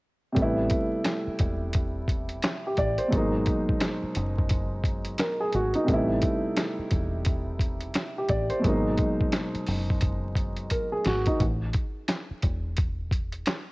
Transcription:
0.32 3.06 C3 medium
0.32 3.08 G3 medium
0.36 0.68 A1 loud
0.36 3.09 A3 medium
0.36 3.10 B3 medium
0.36 kick loud
0.36 closed hi-hat medium
0.42 3.11 E4 medium
0.70 kick medium
0.70 closed hi-hat medium
1.05 snare loud
1.05 snare medium
1.05 closed hi-hat loud
1.27 muted fingered electric bass stroke soft
1.39 2.39 E1 medium
1.39 kick medium
1.39 closed hi-hat medium
1.73 kick loud
1.73 closed hi-hat loud
2.08 kick medium
2.08 closed hi-hat medium
2.29 closed hi-hat medium
2.42 snare loud
2.42 snare medium
2.42 closed hi-hat loud
2.67 2.78 G4 medium
2.77 2.97 A1 medium
2.77 2.98 D5 medium
2.77 kick medium
2.77 closed hi-hat medium
2.98 3.31 C5 medium
2.98 closed hi-hat medium
3.08 5.48 B2 medium
3.08 5.49 F#3 medium
3.12 3.44 G#1 loud
3.12 5.50 G#3 medium
3.12 5.51 A#3 medium
3.12 kick loud
3.12 closed hi-hat medium
3.18 4.84 D#4 medium
3.46 kick medium
3.46 closed hi-hat medium
3.69 kick medium
3.80 snare loud
3.80 snare medium
3.80 closed hi-hat loud
4.03 muted fingered electric bass stroke soft
4.15 5.16 F#1 medium
4.15 closed hi-hat medium
4.38 kick medium
4.49 kick loud
4.49 closed hi-hat loud
4.84 kick medium
4.84 closed hi-hat medium
5.05 closed hi-hat medium
5.18 5.40 A#4 medium
5.18 snare loud
5.18 snare medium
5.18 closed hi-hat loud
5.40 5.53 G#4 medium
5.53 5.73 G#1 medium
5.53 5.75 F#4 medium
5.53 closed hi-hat medium
5.74 6.08 D#4 medium
5.74 closed hi-hat medium
5.84 8.58 C3 medium
5.84 8.59 G3 medium
5.88 6.20 A1 loud
5.88 8.60 A3 medium
5.88 8.62 B3 medium
5.88 kick loud
5.88 closed hi-hat medium
5.94 8.63 E4 medium
6.22 kick medium
6.22 closed hi-hat medium
6.56 snare loud
6.56 snare medium
6.56 closed hi-hat loud
6.79 muted fingered electric bass stroke soft
6.91 7.91 E1 medium
6.91 kick medium
6.91 closed hi-hat medium
7.25 kick loud
7.25 closed hi-hat loud
7.59 kick medium
7.59 closed hi-hat medium
7.81 closed hi-hat medium
7.94 snare loud
7.94 snare medium
7.94 closed hi-hat medium
8.18 8.30 G4 medium
8.29 8.49 A1 medium
8.29 8.50 D5 medium
8.29 kick medium
8.29 closed hi-hat medium
8.50 8.83 C5 medium
8.50 closed hi-hat medium
8.60 10.99 B2 medium
8.60 11.00 F#3 medium
8.64 8.96 G#1 loud
8.64 11.02 G#3 medium
8.64 11.03 A#3 medium
8.64 kick loud
8.64 closed hi-hat medium
8.69 10.36 D#4 medium
8.98 kick medium
8.98 closed hi-hat medium
9.21 kick medium
9.32 snare loud
9.32 snare medium
9.32 closed hi-hat loud
9.55 muted fingered electric bass stroke soft
9.55 closed hi-hat soft
9.66 10.67 F#1 medium
9.66 open hi-hat medium
9.90 kick medium
10.01 kick loud
10.01 closed hi-hat medium
10.35 kick medium
10.35 closed hi-hat medium
10.56 closed hi-hat medium
10.70 10.91 A#4 medium
10.70 kick medium
10.70 closed hi-hat loud
10.92 11.05 G#4 medium
11.05 11.25 G#1 medium
11.05 11.26 F#4 medium
11.05 snare medium
11.05 closed hi-hat medium
11.26 11.40 D#4 medium
11.26 kick medium
11.26 closed hi-hat medium
11.40 11.71 A1 loud
11.40 kick loud
11.40 closed hi-hat medium
11.73 kick medium
11.73 closed hi-hat medium
12.08 snare loud
12.08 snare medium
12.08 closed hi-hat loud
12.31 muted fingered electric bass stroke soft
12.43 13.43 E1 medium
12.43 kick medium
12.43 closed hi-hat medium
12.77 kick loud
12.77 closed hi-hat loud
13.11 kick medium
13.11 closed hi-hat medium
13.32 closed hi-hat medium
13.46 snare loud
13.46 snare medium
13.46 closed hi-hat medium

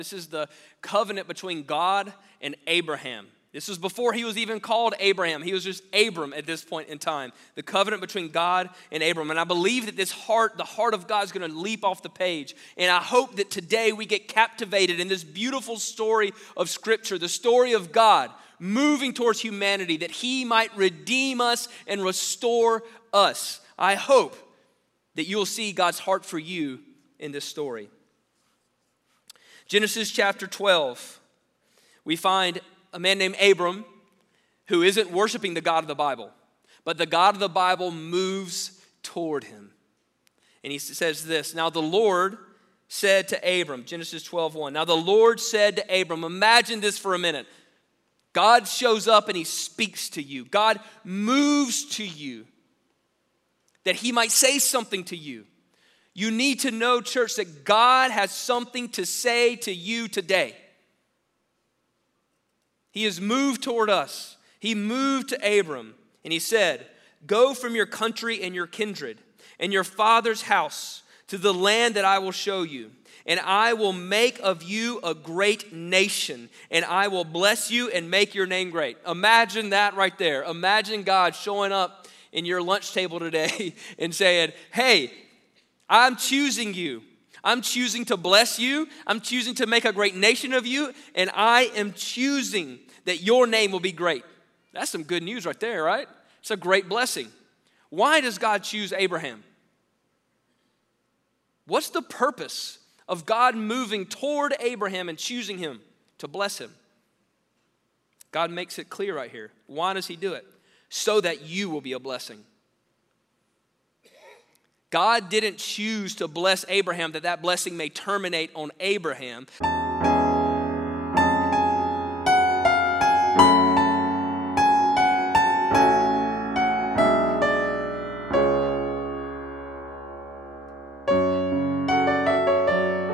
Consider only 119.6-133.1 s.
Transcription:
119.60 119.99 E2 medium
119.60 120.01 G#3 soft
119.60 120.01 C#4 soft
119.60 120.02 G#4 soft
119.60 120.04 G#5 medium
119.60 120.04 A5 loud
120.01 121.13 E2 medium
120.01 121.13 G#3 soft
120.01 121.14 C#4 soft
120.01 121.18 G#5 loud
120.05 121.15 G#4 soft
121.13 123.37 F2 medium
121.13 123.37 G#3 soft
121.13 123.38 C#4 soft
121.13 121.55 A5 loud
121.18 123.39 G#4 medium
121.52 122.28 G#5 medium
122.26 122.67 F#5 loud
122.65 123.05 F5 loud
123.01 123.41 G#5 loud
123.35 125.71 F#2 medium
123.35 125.71 A3 medium
123.35 125.73 C#4 medium
123.35 123.80 B5 loud
123.41 125.73 F#4 medium
123.77 124.59 A5 loud
124.57 124.98 G#5 loud
124.97 125.37 F#5 loud
125.35 125.77 A5 loud
125.71 126.94 A1 medium
125.71 126.95 A3 medium
125.71 126.96 C#4 medium
125.71 126.58 G#5 loud
125.76 126.97 F#4 medium
126.56 127.00 F#5 medium
126.95 128.29 B1 medium
126.95 128.30 G#3 soft
126.95 128.30 D4 medium
126.95 127.43 E5 loud
127.00 128.32 G#4 medium
127.42 128.35 D5 medium
128.30 131.03 C#2 medium
128.30 131.04 G#3 soft
128.30 131.04 F4 soft
128.30 130.64 C#5 medium
128.35 131.05 G#4 soft
131.08 133.13 F#2 medium
131.08 131.90 C#5 medium
131.52 132.15 C#3 soft
131.88 132.27 F#4 soft
131.88 132.28 A4 soft
131.88 132.10 F#5 medium
132.07 132.29 D5 medium
132.26 132.65 F#4 soft
132.26 132.66 A4 soft
132.26 132.48 E5 medium
132.47 132.69 C#5 medium
132.67 133.13 F#3 soft
132.67 133.13 D5 medium
133.09 133.13 F#4 soft
133.09 133.13 A4 soft

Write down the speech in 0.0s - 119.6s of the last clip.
This is the covenant between God and Abraham. This was before he was even called Abraham. He was just Abram at this point in time. The covenant between God and Abram. And I believe that this heart, the heart of God, is going to leap off the page. And I hope that today we get captivated in this beautiful story of Scripture, the story of God moving towards humanity, that he might redeem us and restore us. I hope that you'll see God's heart for you in this story. Genesis chapter 12, we find a man named Abram who isn't worshiping the God of the Bible, but the God of the Bible moves toward him. And he says this Now the Lord said to Abram, Genesis 12, 1. Now the Lord said to Abram, imagine this for a minute. God shows up and he speaks to you. God moves to you that he might say something to you. You need to know, church, that God has something to say to you today. He is moved toward us. He moved to Abram and he said, Go from your country and your kindred and your father's house to the land that I will show you. And I will make of you a great nation, and I will bless you and make your name great. Imagine that right there. Imagine God showing up in your lunch table today and saying, Hey, I'm choosing you. I'm choosing to bless you. I'm choosing to make a great nation of you, and I am choosing that your name will be great. That's some good news right there, right? It's a great blessing. Why does God choose Abraham? What's the purpose of God moving toward Abraham and choosing him to bless him? God makes it clear right here. Why does he do it? So that you will be a blessing. God didn't choose to bless Abraham that that blessing may terminate on Abraham.